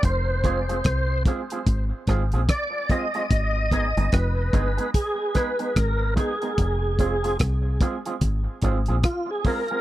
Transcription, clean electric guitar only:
X:1
M:4/4
L:1/16
Q:"Swing 16ths" 1/4=73
K:Fdor
V:1 name="Clean electric guitar"
z2 [A,CFA] [A,CFA] z2 [A,CFA] [A,CFA] z2 [A,CFA] [A,CFA] z2 [A,CFA] [A,CFA] | z2 [A,_CEA] [A,CEA] z2 [A,CEA] [A,CEA] z2 [A,CEA] [A,CEA] z2 [A,CEA] [A,CEA] | z2 [A,CFA] [A,CFA] z2 [A,CFA] [A,CFA] z2 [A,CFA] [A,CFA] z2 [A,CFA] [A,CFA] |]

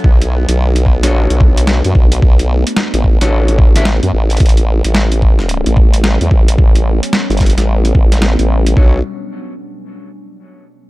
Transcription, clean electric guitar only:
X:1
M:4/4
L:1/16
Q:"Swing 16ths" 1/4=110
K:Bm
V:1 name="Clean electric guitar"
z6 z [DFAc]8- [DFAc]- | [DFAc]6- [DFAc] [DFAc]4 [DFAe] z4 | z16 | z16 |
[DFAc]2 z12 z2 |]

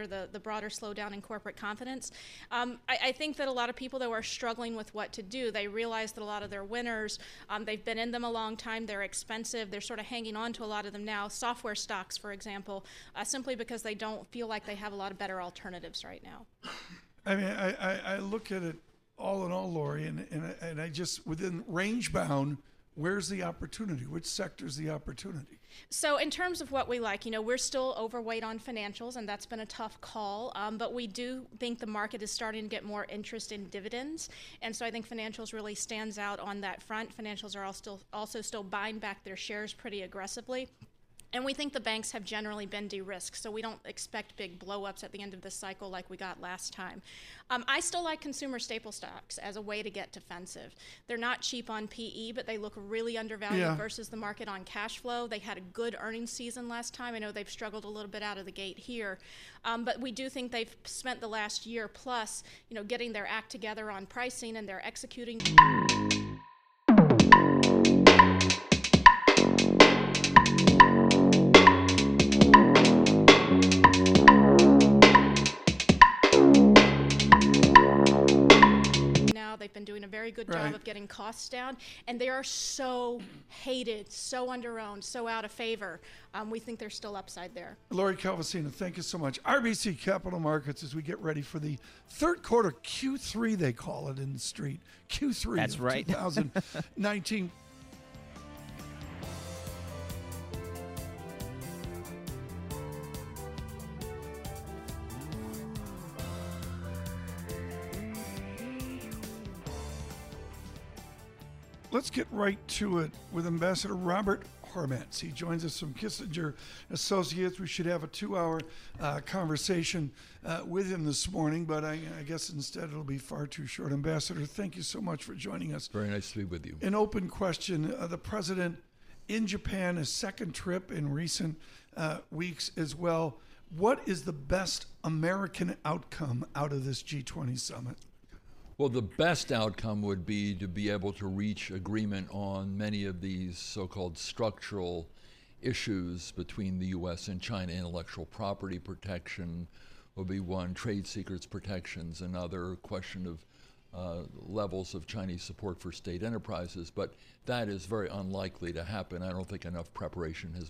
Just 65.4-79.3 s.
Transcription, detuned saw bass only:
X:1
M:4/4
L:1/8
Q:"Swing 16ths" 1/4=138
K:C#phr
V:1 name="Detuned saw bass" clef=bass
G,,,2 G,,,2 z4 | F,,,4 F,,2 z2 | z2 F,,,6 | F,,,4 F,,2 C,,2- |
C,, E,,,2 G,,,2 F,,3 | C,,4 C,,2 z2 | z2 C,,6 | C,,4 C,,2 C,,2 |]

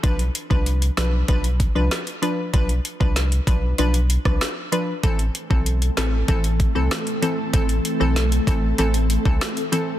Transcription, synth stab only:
X:1
M:4/4
L:1/16
Q:1/4=96
K:Am
V:1 name="Synth stab"
[F,DB] z2 [F,DB]3 [F,DB]2 [F,DB] z2 [F,DB]3 [F,DB]2 | [F,DB] z2 [F,DB]3 [F,DB]2 [F,DB] z2 [F,DB] z2 [F,DB] z | [E,CA] z2 [E,CA]3 [E,CA]2 [E,CA] z2 [E,CA]3 [E,CA]2 | [E,CA] z2 [E,CA]3 [E,CA]2 [E,CA] z2 [E,CA] z2 [E,CA] z |]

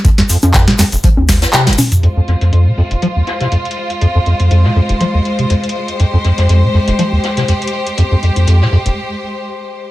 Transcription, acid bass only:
X:1
M:4/4
L:1/16
Q:"Swing 16ths" 1/4=121
K:Fm
V:1 name="Acid bass" clef=bass
F,, F,, F,, F,, F,, C, F,, F,,, F, E,,2 F,, C, F,,, z2 | F,, F,, F,, F,, F,, C, F,, F,,, F, E,, z C, F,, z3 | F,, F,, F,, F,, F,, C, F,, F,,, F, E,, z C, F,, z3 | F,, F,, F,, F,, F,, C, F,, F,,, F, E,, z C, F,, z3 |
F,, F,, F,, F,, F,, C, F,, F,,, z8 |]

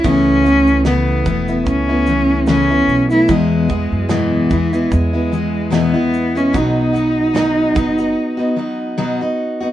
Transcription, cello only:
X:1
M:4/4
L:1/16
Q:"Swing 16ths" 1/4=74
K:E
V:1 name="Cello"
C4 B,4 C4 C3 E | G,4 E,4 G,4 B,3 C | D12 z4 |]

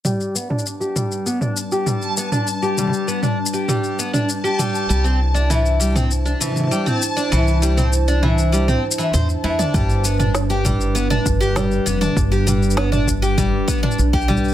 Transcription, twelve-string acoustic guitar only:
X:1
M:4/4
L:1/16
Q:1/4=99
K:G
V:1 name="Twelve-string acoustic guitar"
G,2 B, D z G G,2 B, D z G G,2 B, D | z G G,2 B, D z G G,2 B, D z G G,2 | G, C z D E,2 G, C z D E,2 G, C z D | E,2 G, C z D E,2 G, C z E, c z E, D |
G,2 B, D z G G,2 B, D z G G,2 B, D | z G G,2 B, D z G G,2 B, D z G G,2 |]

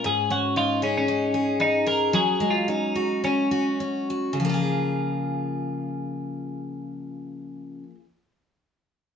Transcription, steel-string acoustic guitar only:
X:1
M:4/4
L:1/8
Q:"Swing 16ths" 1/4=100
K:Db
V:1 name="Steel-string acoustic guitar"
A,, D E A E A E A | G, A, D G D G D G | [D,F,B,FA]8- | [D,F,B,FA]8 |]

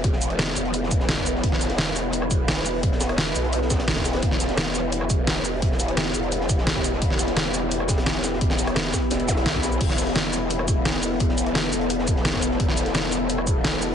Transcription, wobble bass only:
X:1
M:4/4
L:1/8
Q:1/4=172
K:Em
V:1 name="Wobble bass" clef=bass
E,,,3 E,,,4- E,,, | E,,,4- E,,, E,,,3 | E,,,3 B,,,3 E,,,2 | E,,,4- E,,, E,,,3 |
E,,,3 E,,,4- E,,, | E,,,4- E,,, E,,,3 | E,,,3 z E,,,2 B,,,2 | E,,,4- E,,, E,,,3 |
E,,,3 E,,,4- E,,, | E,,,4- E,,, E,,,3 |]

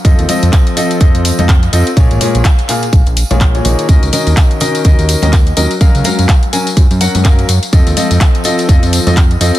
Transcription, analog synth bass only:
X:1
M:4/4
L:1/16
Q:"Swing 16ths" 1/4=125
K:Fphr
V:1 name="Analog synth bass" clef=bass
F,, E,, z F,, z4 F,, F,, z F,,3 F,, z | B,,, A,,, z B,,, z4 B,,, B,,, z B,,,3 B,,, z | E,, D,, z E,, z4 E,, E,, z E,,3 E,, z | G,, D,, z G,, z4 G,, G,, z G,,3 G,, z |
F,, E,, z F,, z4 F,, F,, z F,,3 F,, z |]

